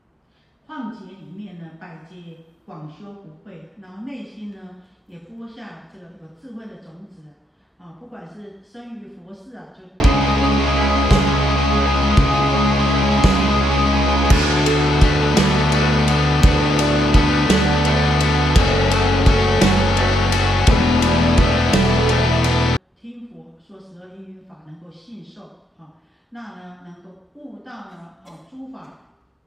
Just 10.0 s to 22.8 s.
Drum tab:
CC |------|------|x-----|------|
RD |------|------|-xxxxx|xxxxxx|
SD |---o--|---o--|---o--|---o--|
BD |o--o--|o--o--|o-o---|o-o---|

CC |------|------|
RD |xxxxxx|xxxxxx|
SD |---o--|---o--|
BD |o-o---|o-o---|